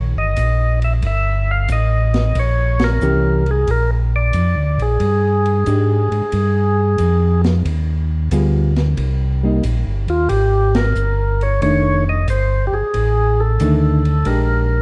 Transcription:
Already playing: tonewheel organ A#1, hollow-body jazz guitar D#3 C#4 G4
0.14 tonewheel organ G1 D#5
0.36 tonewheel organ A#1, kick, hi-hat pedal, ride
0.82 tonewheel organ E5, ride
1.02 tonewheel organ G1, kick, ride
1.07 tonewheel organ E5
1.51 tonewheel organ F5
1.68 tonewheel organ A1 D#5, kick, hi-hat pedal, ride
2.14 snare, ride
2.35 tonewheel organ A#1, kick, ride
2.39 tonewheel organ C#5
2.79 snare, ride
2.84 tonewheel organ A#4
3.01 tonewheel organ C2, hollow-body jazz guitar E3 C#4 G4 A#4, hi-hat pedal
3.46 ride
3.51 tonewheel organ G#4
3.67 tonewheel organ A#1 A#4, kick, ride
4.16 tonewheel organ D5
4.33 tonewheel organ F2, kick, hi-hat pedal, ride
4.56 tonewheel organ D2
4.77 tonewheel organ A#1, ride
4.82 tonewheel organ G#4
5.00 tonewheel organ G2, kick, ride
5.46 ride
5.66 tonewheel organ G#2, hollow-body jazz guitar G#3 D4 G4, kick, hi-hat pedal, ride
6.11 tonewheel organ G#2, ride
6.32 tonewheel organ G2, kick, ride
6.98 tonewheel organ F2, kick, hi-hat pedal, ride
7.44 snare, ride
7.65 tonewheel organ D#2, kick, ride
8.31 tonewheel organ D2, hollow-body jazz guitar G3 B3 F4 G#4, kick, hi-hat pedal, ride
8.76 snare, ride
8.97 tonewheel organ C2, kick, ride
9.43 hollow-body jazz guitar G3 A#3 D#4
9.63 tonewheel organ A#1, kick, hi-hat pedal, ride
9.86 tonewheel organ G1
10.07 tonewheel organ D#2 F4, ride
10.29 tonewheel organ G#1 G4, kick, ride
10.75 tonewheel organ A#4, snare, ride
10.95 tonewheel organ G1, hi-hat pedal
11.41 tonewheel organ C#5, ride
11.61 tonewheel organ F1 C#5, hollow-body jazz guitar D#3 A3 D4, kick, ride
12.09 tonewheel organ D#5
12.28 tonewheel organ G1 C5, kick, hi-hat pedal, ride
12.67 tonewheel organ G4
12.72 tonewheel organ G1 G#4
12.94 tonewheel organ A1, kick, ride
13.40 tonewheel organ A4
13.60 tonewheel organ D2, hollow-body jazz guitar D#3 A3 D4, kick, hi-hat pedal, ride
14.05 ride
14.25 tonewheel organ A#1 A#4, hollow-body jazz guitar G#3 D4 G4, kick, ride

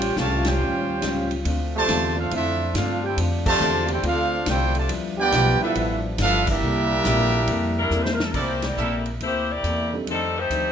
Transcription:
Already playing: upright bass A1, trombone section G3 C#4 F4 G4, trumpet section F4 C5 C#5 G5
0.02 ride
0.16 upright bass C2, hollow-body jazz guitar A2 G3 C#4 F4, trombone section C#3 F3 A3, trumpet section G4 C#5 F5 A5, snare, hi-hat pedal
0.45 trombone section G3 C#4 G4, trumpet section F4 C5 C#5 G5, snare, ride
0.59 upright bass D#2, hollow-body jazz guitar A2 G3 C#4 F4
1.02 upright bass C#2, hollow-body jazz guitar A2 G3 C#4 F4, snare, hi-hat pedal, ride
1.31 ride
1.45 upright bass D2, hollow-body jazz guitar D3 A3 C4 F4, trombone section D3 C4 D4, ride
1.76 trombone section C3 F3 A3, trumpet section F4 C5 D5 A5
1.88 upright bass E2, hollow-body jazz guitar D3 A3 C4 F4, snare, hi-hat pedal, ride
2.17 trombone section A3 C4 F4, trumpet section D4 A4 C5 F5
2.31 upright bass F2, hollow-body jazz guitar D3 A3 C4 F4, trombone section A3 C4 E4, ride
2.35 trumpet section D4 A4 C5 E5
2.74 upright bass G2, hollow-body jazz guitar D3 A3 C4 F4, trombone section A3 C4 F4, trumpet section D4 A4 C5 F5, snare, hi-hat pedal, ride
3.03 trumpet section E4 A4 C5 G5, trombone section G4
3.17 upright bass F2, hollow-body jazz guitar D3 A3 C4 F4, ride
3.46 trombone section C3 F3 A3, trumpet section F4 C5 D5 A5, kick, crash
3.60 upright bass E2, hollow-body jazz guitar D3 A3 C4 F4, hi-hat pedal
3.88 trumpet section E4 A4 C5 G5, trombone section G4, ride
4.03 upright bass D2, hollow-body jazz guitar D3 A3 C4 F4, trombone section A3 C4 F4, trumpet section D4 A4 C5, ride
4.07 trumpet section F5
4.46 upright bass C2, hollow-body jazz guitar D3 A3 C4 F4, trumpet section E4 A4 C5 G5, trombone section G4, snare, hi-hat pedal, ride
4.75 trombone section C3 F3 A3, trumpet section F4 C5 D5 A5, ride
4.89 upright bass D2, hollow-body jazz guitar G2 F3 B3 E4, trombone section F3 G3 B3, ride
5.18 trombone section B3 D4 G4, trumpet section F4 B4 D5 G5
5.32 upright bass B1, hollow-body jazz guitar G2 F3 B3 E4, snare, hi-hat pedal, ride
5.61 trombone section F3 B3 E4, trumpet section D4 A4 B4 E5
5.75 upright bass A1, hollow-body jazz guitar G2 F3 B3 E4, ride
6.18 upright bass G1, hollow-body jazz guitar G2 F3 B3 E4, trombone section B3 D4 F4, trumpet section D4 A4 B4 F5, snare, hi-hat pedal, ride
6.47 trombone section G3 A#3 E4, trumpet section D4 G4 A#4 E5, kick, crash
6.61 upright bass C2, hollow-body jazz guitar C3 A#3 E4 A4, trombone section D3 A#3 E4
7.04 upright bass A#1, hollow-body jazz guitar C3 A#3 E4 A4, snare, hi-hat pedal, ride
7.47 upright bass F2, hollow-body jazz guitar C3 A#3 E4 A4, ride
7.79 saxophone section G3 D4 E4 A#4
7.90 upright bass E2, hollow-body jazz guitar C3 A#3 E4 A4, hi-hat pedal
8.02 saxophone section C5, snare
8.14 saxophone section A#4
8.20 saxophone section A4, snare
8.30 saxophone section A#4
8.34 upright bass C2, hollow-body jazz guitar C3 A#3 E4 A4, saxophone section A#3 E4 G4 C5, trumpet section E4 A4 A#4 D5, kick, crash
8.62 saxophone section A#3 E4 G4 D5, snare, ride
8.77 upright bass A#1, hollow-body jazz guitar C3 A#3 E4 A4, trumpet section E4 A4 A#4 E5, hi-hat pedal
9.06 ride
9.20 upright bass D2, hollow-body jazz guitar C3 A#3 E4 A4, saxophone section A#3 E4 G4 C5, ride
9.52 saxophone section A#3 E4 G4 D5
9.63 upright bass E2, hollow-body jazz guitar C3 A#3 E4 A4, hi-hat pedal, ride
9.93 grand piano G3 C4 D4 D#4 A4
10.07 upright bass F2, hollow-body jazz guitar F2 D#3 A3 D4, saxophone section G3 D#4, ride
10.11 saxophone section C4 A4
10.38 saxophone section A3 D#4 G4 C5
10.50 upright bass D2, hollow-body jazz guitar F2 D#3 A3 D4, hi-hat pedal, ride

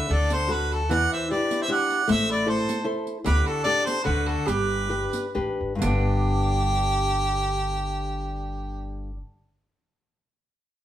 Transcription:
Already playing: harmonica E5
0.09 upright bass D2, nylon-string guitar D3, mandolin A4, harmonica D5
0.30 mandolin A4, harmonica C5, riq
0.48 nylon-string guitar D4 F#4 A4, harmonica B4, riq
0.52 mandolin F#4
0.72 mandolin F#4, harmonica A4, riq
0.89 upright bass E2, nylon-string guitar E3, mandolin D5, harmonica F#5, riq
1.12 mandolin C5, harmonica E5, riq
1.30 nylon-string guitar D4 E4 G4, mandolin B4, harmonica D5
1.51 riq
1.62 mandolin C5, harmonica E5
1.68 nylon-string guitar D4 E4 G4, mandolin D5, harmonica F#5
1.90 riq
2.08 upright bass A1, nylon-string guitar A3, mandolin C5, harmonica E5, riq
2.30 mandolin B4, harmonica D5, riq
2.46 nylon-string guitar E4 A4 C5, mandolin A4, harmonica C5
2.69 riq
2.84 nylon-string guitar E4 A4 C5
3.07 riq
3.24 upright bass D2, nylon-string guitar D3, mandolin G4, harmonica B4, riq
3.46 mandolin F#4, harmonica A4, riq
3.64 nylon-string guitar D4 G4 A4, mandolin A4, harmonica D5
3.84 mandolin A4, harmonica C5, riq
4.04 upright bass D2, nylon-string guitar D3, mandolin F#4, harmonica B4
4.26 mandolin F#4, harmonica A4, riq
4.46 upright bass G1, nylon-string guitar G3, mandolin G4, harmonica B4, riq
4.70 riq
4.89 nylon-string guitar D4 G4 B4
5.13 riq
5.35 upright bass A1, nylon-string guitar D4 G4 B4
5.61 upright bass G1
5.75 nylon-string guitar G2 D3
5.82 upright bass G1, nylon-string guitar G3, mandolin D4, harmonica G4, riq
5.86 nylon-string guitar B3 D4

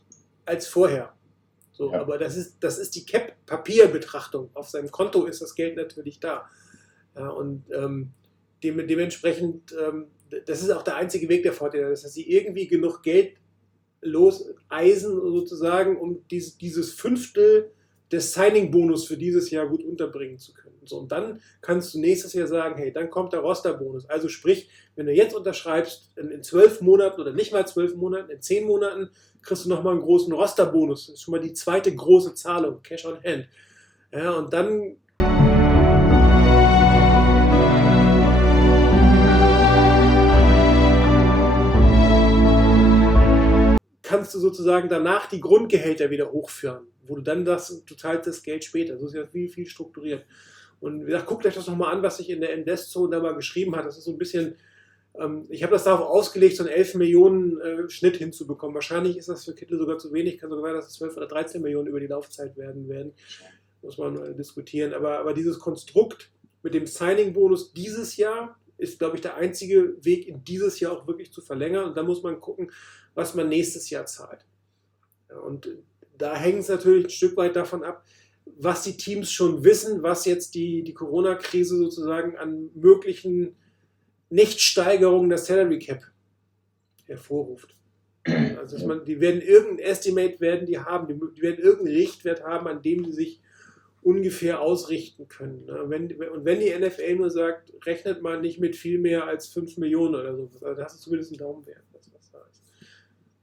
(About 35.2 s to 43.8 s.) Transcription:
Already playing: sub bass D1, double bass section D2, cello section D3, french horn section D3 F#3, analog synth pad D3 F#3 A4 F#5, viola section F#3 F#4, violin section A3 A4, grand piano C#4 C#5
35.39 double bass section D2, cello section D3, viola section A3 D4, synth arpeggio sound A3, taiko mid
35.74 viola section F#3 F#4, grand piano E4 E5, taiko low
36.09 double bass section B1, sub bass B1, cello section B2, viola section F#3 D4, synth arpeggio sound B3, violin section F#4 F#5, analog synth pad B4, taiko
36.45 viola section B3 F#4, synth arpeggio sound B4
36.80 double bass section B1, cello section B2, viola section F#3 D4, synth arpeggio sound B4, taiko low
37.15 viola section B3 F#4, synth arpeggio sound B4
37.50 double bass section B1, cello section B2, viola section F#3 D4, synth arpeggio sound B3, grand piano D4 D5, violin section E4 E5, taiko
37.86 viola section B3 F#4
38.21 double bass section B1, cello section B2, viola section F#3 D4, violin section D4 D5, synth arpeggio sound F#4
38.57 viola section B3 F#4
38.91 double bass section B1, cello section B2, synth arpeggio sound G3, viola section B3 D4, french horn section B3 D4, analog synth pad B3 D4 G4 D5, violin section G4 G5, taiko
39.27 viola section G3 B3, synth arpeggio sound G4, grand piano F#6
39.62 double bass section B1, cello section B2, viola section B3 D4, synth arpeggio sound G4
39.99 viola section G3 B3, synth arpeggio sound G4
40.33 double bass section B1, cello section B2, synth arpeggio sound G3, viola section B3 D4, violin section E4 E5, taiko
40.69 viola section G3 B3
41.03 double bass section B1, cello section B2, viola section B3 D4, violin section D4 D5, synth arpeggio sound D4, grand piano D6
41.40 viola section G3 B3
41.74 double bass section A1, sub bass A1, cello section A2, viola section E3 C#4, synth arpeggio sound A3, analog synth pad A3 C#4 E4 A4, french horn section A3 C#4, violin section E4 E5, taiko
42.10 viola section A3 E4, synth arpeggio sound A4
42.44 double bass section A1, cello section A2, viola section E3 C#4, violin section E4 E5, synth arpeggio sound A4
42.80 viola section A3 E4, synth arpeggio sound A4
43.15 double bass section A1, cello section A2, viola section E3 C#4, synth arpeggio sound A3, violin section C#4 C#5, grand piano E5 C#6, taiko
43.51 viola section A3 E4

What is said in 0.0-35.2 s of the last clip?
als vorher. So, Ja. aber das ist, das ist die Cap-Papierbetrachtung. Auf seinem Konto ist das Geld natürlich da. Ja, und ähm, dem, dementsprechend, ähm, das ist auch der einzige Weg der Vorteile, dass sie irgendwie genug Geld loseisen sozusagen, um dies, dieses Fünftel des Signing-Bonus für dieses Jahr gut unterbringen zu können. So, und dann kannst du nächstes Jahr sagen, hey, dann kommt der Roster-Bonus. Also sprich, wenn du jetzt unterschreibst, in, in zwölf Monaten oder nicht mal zwölf Monaten, in zehn Monaten kriegst du nochmal einen großen Roster-Bonus. Das ist schon mal die zweite große Zahlung, Cash on Hand. Ja, und dann